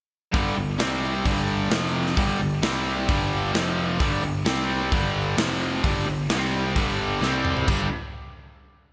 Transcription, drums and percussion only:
0.34 kick loud
0.34 open hi-hat medium
0.80 snare loud
0.80 open hi-hat medium
1.26 kick loud
1.26 open hi-hat medium
1.71 snare loud
1.71 open hi-hat medium
2.06 snare soft
2.17 kick loud
2.17 open hi-hat medium
2.63 snare loud
2.63 open hi-hat medium
3.09 kick loud
3.09 open hi-hat medium
3.55 snare loud
3.55 open hi-hat medium
4.00 kick loud
4.00 open hi-hat medium
4.46 snare loud
4.46 open hi-hat medium
4.92 kick loud
4.92 open hi-hat medium
5.38 snare loud
5.38 open hi-hat medium
5.84 kick loud
5.84 open hi-hat medium
6.30 snare loud
6.30 open hi-hat medium
6.76 kick loud
6.76 open hi-hat medium
7.23 snare medium
7.45 mid tom medium
7.57 floor tom medium
7.68 kick loud
7.68 crash medium

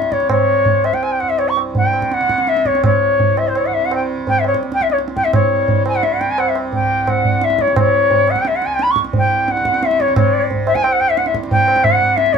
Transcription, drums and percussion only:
0.02 tabla te medium
0.12 tabla ke medium
0.20 tabla te medium
0.29 tabla na loud
0.29 tabla ge medium
0.65 tabla tin medium
0.65 tabla ge medium
0.84 tabla na medium
0.93 tabla ke medium
1.03 tabla na medium
1.20 tabla na medium
1.39 tabla na medium
1.57 tabla na medium
1.75 tabla tin medium
1.75 tabla ge medium
1.93 tabla na medium
2.02 tabla ke medium
2.12 tabla te medium
2.21 tabla te medium
2.29 tabla ke medium
2.38 tabla te medium
2.47 tabla te medium
2.57 tabla te medium
2.65 tabla ke medium
2.75 tabla te medium
2.84 tabla na loud
2.84 tabla ge medium
3.19 tabla tin medium
3.19 tabla ge medium
3.37 tabla na medium
3.55 tabla na medium
3.91 tabla na medium
4.27 tabla tin medium
4.27 tabla ge medium
4.44 tabla na medium
4.54 tabla ke medium
4.63 tabla te medium
4.72 tabla te medium
4.81 tabla ke medium
4.90 tabla te medium
4.98 tabla te medium
5.08 tabla te medium
5.17 tabla ke medium
5.25 tabla te medium
5.33 tabla na loud
5.33 tabla ge medium
5.68 tabla tin medium
5.68 tabla ge medium
5.86 tabla na medium
6.03 tabla te medium
6.21 tabla te medium
6.38 tabla na medium
6.55 tabla na medium
6.73 tabla tin medium
6.73 tabla ge medium
7.07 tabla na medium
7.07 tabla ge medium
7.25 tabla ge medium
7.41 tabla te medium
7.50 tabla te medium
7.59 tabla ke medium
7.68 tabla te medium
7.76 tabla na loud
7.76 tabla ge loud
8.11 tabla tin medium
8.11 tabla ge medium
8.28 tabla na medium
8.36 tabla ke medium
8.45 tabla te medium
8.62 tabla te medium
8.79 tabla te medium
8.87 tabla te medium
8.96 tabla ke medium
9.05 tabla te medium
9.13 tabla tin medium
9.13 tabla ge medium
9.48 tabla te medium
9.57 tabla te medium
9.65 tabla ke medium
9.74 tabla te medium
9.83 tabla te medium
9.91 tabla te medium
10.00 tabla ke medium
10.08 tabla te medium
10.16 tabla na loud
10.16 tabla ge loud
10.51 tabla tin medium
10.51 tabla ge medium
10.67 tabla na medium
10.75 tabla ke medium
10.84 tabla na medium
11.17 tabla te medium
11.26 tabla te medium
11.34 tabla ke medium
11.43 tabla te medium
11.51 tabla tin medium
11.51 tabla ge medium
11.68 tabla na medium
11.76 tabla ke medium
11.84 tabla na medium
11.84 tabla ge medium
12.01 tabla ge medium
12.18 tabla te medium
12.26 tabla te medium

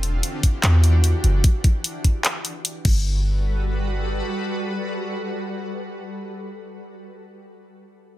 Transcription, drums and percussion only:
0.03 closed hi-hat medium
0.23 closed hi-hat medium
0.43 kick medium
0.43 closed hi-hat medium
0.64 clap loud
0.64 closed hi-hat medium
0.84 closed hi-hat medium
1.04 closed hi-hat medium
1.24 closed hi-hat medium
1.44 kick loud
1.44 closed hi-hat medium
1.64 kick loud
1.64 closed hi-hat medium
1.84 closed hi-hat medium
2.04 kick medium
2.04 closed hi-hat medium
2.25 clap loud
2.25 closed hi-hat medium
2.45 closed hi-hat medium
2.65 closed hi-hat medium
2.85 kick loud
2.85 crash medium

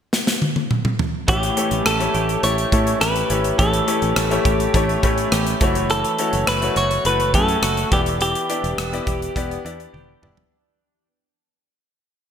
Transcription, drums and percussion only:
0.13 snare medium
0.27 snare medium
0.42 high tom medium
0.56 high tom medium
0.71 mid tom medium
0.85 mid tom medium
0.99 floor tom medium
1.28 kick medium
1.28 closed hi-hat medium
1.43 closed hi-hat soft
1.57 closed hi-hat medium
1.71 closed hi-hat soft
1.86 cross-stick loud
1.86 closed hi-hat medium
2.00 closed hi-hat soft
2.14 closed hi-hat medium
2.29 closed hi-hat soft
2.43 closed hi-hat medium
2.58 closed hi-hat soft
2.72 kick medium
2.72 closed hi-hat medium
2.87 closed hi-hat soft
3.01 cross-stick medium
3.01 closed hi-hat medium
3.16 closed hi-hat soft
3.30 closed hi-hat medium
3.44 closed hi-hat medium
3.59 kick medium
3.59 closed hi-hat medium
3.73 closed hi-hat soft
3.88 closed hi-hat medium
4.02 closed hi-hat soft
4.16 cross-stick loud
4.16 closed hi-hat medium
4.31 closed hi-hat soft
4.45 kick medium
4.45 closed hi-hat medium
4.60 closed hi-hat soft
4.74 kick medium
4.74 closed hi-hat medium
4.89 closed hi-hat soft
5.03 kick medium
5.03 closed hi-hat medium
5.18 closed hi-hat soft
5.32 cross-stick medium
5.32 closed hi-hat medium
5.47 closed hi-hat soft
5.61 kick medium
5.61 closed hi-hat medium
5.75 closed hi-hat medium
5.90 closed hi-hat medium
6.04 closed hi-hat soft
6.19 closed hi-hat medium
6.33 closed hi-hat soft
6.47 cross-stick loud
6.47 closed hi-hat medium
6.62 closed hi-hat soft
6.76 closed hi-hat medium
6.91 closed hi-hat medium
7.05 closed hi-hat medium
7.20 closed hi-hat soft
7.34 kick medium
7.34 closed hi-hat medium
7.48 closed hi-hat soft
7.63 cross-stick medium
7.63 closed hi-hat medium
7.77 closed hi-hat soft
7.92 kick medium
7.92 closed hi-hat medium
8.06 closed hi-hat medium
8.21 closed hi-hat medium
8.35 closed hi-hat soft
8.50 closed hi-hat medium
8.64 closed hi-hat soft
8.78 cross-stick loud
8.78 closed hi-hat medium
8.93 closed hi-hat soft
9.07 kick medium
9.07 closed hi-hat medium
9.22 closed hi-hat soft
9.36 kick medium
9.36 closed hi-hat medium
9.51 closed hi-hat soft
9.66 closed hi-hat medium
9.80 closed hi-hat soft
9.94 high tom soft
10.23 mid tom medium
10.37 floor tom medium

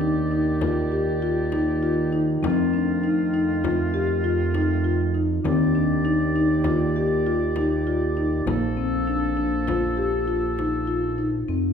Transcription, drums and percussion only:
0.01 frame drum soft
0.61 frame drum medium
0.92 frame drum soft
1.52 frame drum soft
2.13 frame drum soft
2.44 frame drum medium
3.05 frame drum soft
3.64 frame drum medium
3.95 frame drum soft
4.55 frame drum soft
5.15 frame drum soft
5.45 frame drum medium
6.05 frame drum soft
6.64 frame drum medium
6.95 frame drum soft
7.56 frame drum soft
8.17 frame drum soft
8.47 frame drum medium
9.68 frame drum medium
10.59 frame drum soft

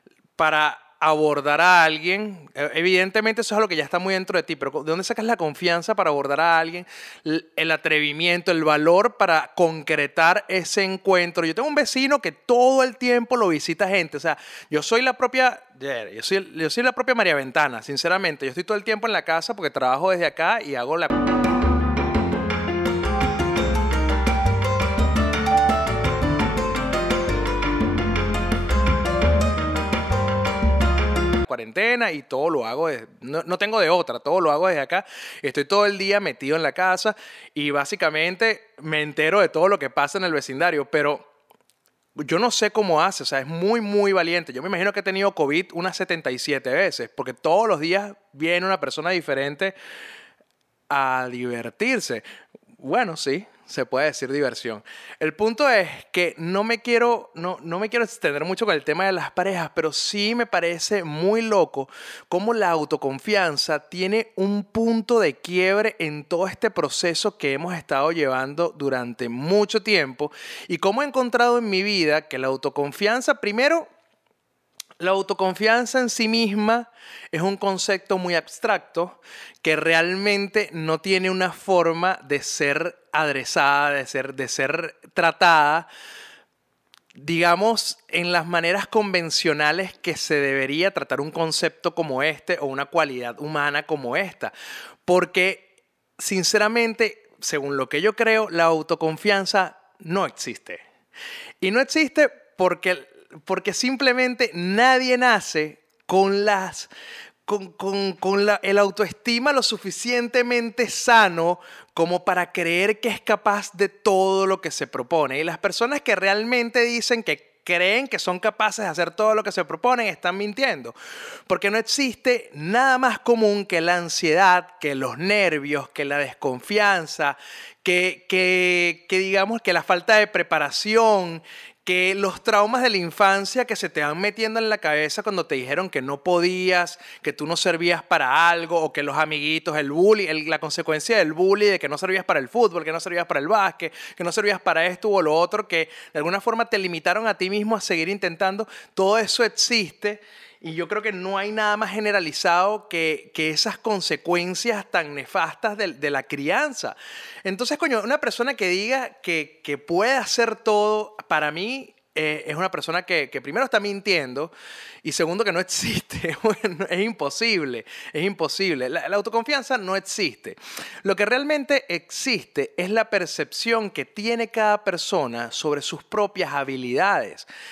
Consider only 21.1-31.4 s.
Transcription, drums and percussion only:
21.10 high conga soft
21.27 high conga soft
21.27 high timbale loud
21.44 high conga loud
21.44 high timbale loud
21.44 claves medium
21.62 high conga soft
21.62 low timbale medium
21.80 high conga soft
21.97 high conga soft
21.97 low timbale loud
21.97 claves medium
22.15 high conga medium
22.15 low timbale medium
22.32 high conga medium
22.32 low timbale medium
22.50 high conga soft
22.50 high timbale medium
22.50 claves medium
22.68 high conga soft
22.85 high conga loud
22.85 high timbale medium
23.03 high conga soft
23.03 high timbale medium
23.20 high conga soft
23.20 low conga medium
23.20 high timbale medium
23.20 claves medium
23.39 high conga soft
23.39 low conga medium
23.56 high conga medium
23.56 high timbale medium
23.56 low timbale medium
23.56 claves medium
23.74 high conga medium
23.91 high conga soft
23.91 high timbale medium
24.09 high conga soft
24.09 high timbale medium
24.27 high conga loud
24.27 high timbale medium
24.27 claves medium
24.45 high conga soft
24.62 high conga soft
24.62 high timbale medium
24.80 high conga soft
24.80 high timbale medium
24.80 claves medium
24.98 high conga medium
24.98 low timbale medium
25.16 high conga medium
25.16 high timbale medium
25.33 high conga soft
25.33 high timbale medium
25.33 claves medium
25.51 high conga soft
25.69 high conga loud
25.69 high timbale medium
25.87 high conga soft
25.87 high timbale medium
26.04 high conga soft
26.04 low conga medium
26.04 high timbale medium
26.04 claves medium
26.22 high conga soft
26.22 low conga medium
26.39 high conga medium
26.39 high timbale medium
26.39 low timbale medium
26.39 claves medium
26.57 high conga medium
26.75 high conga soft
26.75 high timbale medium
26.93 high conga soft
26.93 high timbale medium
27.10 high conga loud
27.10 high timbale medium
27.10 claves medium
27.28 high conga soft
27.45 high conga soft
27.45 high timbale medium
27.62 high conga soft
27.62 high timbale medium
27.62 claves medium
27.81 high conga medium
27.81 low timbale medium
27.98 high conga medium
27.98 high timbale medium
28.16 high conga soft
28.16 high timbale medium
28.16 claves medium
28.34 high conga soft
28.52 high conga loud
28.52 high timbale medium
28.69 high conga soft
28.69 high timbale medium
28.86 high conga soft
28.86 low conga medium
28.86 high timbale medium
28.86 claves medium
29.05 high conga soft
29.22 high conga medium
29.22 high timbale medium
29.22 low timbale medium
29.22 claves medium
29.40 high conga medium
29.58 high conga soft
29.58 high timbale medium
29.76 high conga soft
29.76 high timbale medium
29.93 high conga loud
29.93 high timbale loud
29.93 claves medium
30.10 high conga soft
30.28 high conga soft
30.28 high timbale medium
30.45 high conga soft
30.45 high timbale medium
30.45 claves medium
30.62 high conga medium
30.80 high conga medium
30.80 high timbale medium
30.98 high conga soft
30.98 high timbale medium
30.98 claves medium
31.16 high conga soft
31.33 high conga loud
31.33 high timbale medium

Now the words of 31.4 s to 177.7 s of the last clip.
cuarentena y todo lo hago, no, no, tengo de otra, todo lo hago desde acá. Estoy todo el día metido en la casa y básicamente me entero de todo lo que pasa en el vecindario, pero yo no sé cómo hace, o sea, es muy, muy valiente. Yo me imagino que he tenido COVID unas 77 veces, porque todos los días viene una persona diferente a divertirse. Bueno, sí, se puede decir diversión. El punto es que no me quiero, no, no me quiero extender mucho con el tema de las parejas, pero sí me parece muy loco cómo la autoconfianza tiene un punto de quiebre en todo este proceso que hemos estado llevando durante mucho tiempo y cómo he encontrado en mi vida que la autoconfianza, primero, la autoconfianza en sí misma es un concepto muy abstracto que realmente no tiene una forma de ser adresada, de ser, de ser tratada, digamos, en las maneras convencionales que se debería tratar un concepto como este o una cualidad humana como esta. Porque, sinceramente, según lo que yo creo, la autoconfianza no existe. Y no existe porque porque simplemente nadie nace con las con, el autoestima lo suficientemente sano como para creer que es capaz de todo lo que se propone. Y las personas que realmente dicen que creen que son capaces de hacer todo lo que se proponen están mintiendo. Porque no existe nada más común que la ansiedad, que los nervios, que la desconfianza, que, que, que digamos que la falta de preparación, que los traumas de la infancia que se te van metiendo en la cabeza cuando te dijeron que no podías, que tú no servías para algo, o que los amiguitos, el bullying, la consecuencia del bullying, de que no servías para el fútbol, que no servías para el básquet, que no servías para esto o lo otro, que de alguna forma te limitaron a ti mismo a seguir intentando, todo eso existe y yo creo que no hay nada más generalizado que, que esas consecuencias tan nefastas de, de, la crianza. Entonces, coño, una persona que diga que, que puede hacer todo, para mí eh, es una persona que, que, primero está mintiendo y segundo que no existe. es imposible, es imposible. La, la, autoconfianza no existe. Lo que realmente existe es la percepción que tiene cada persona sobre sus propias habilidades.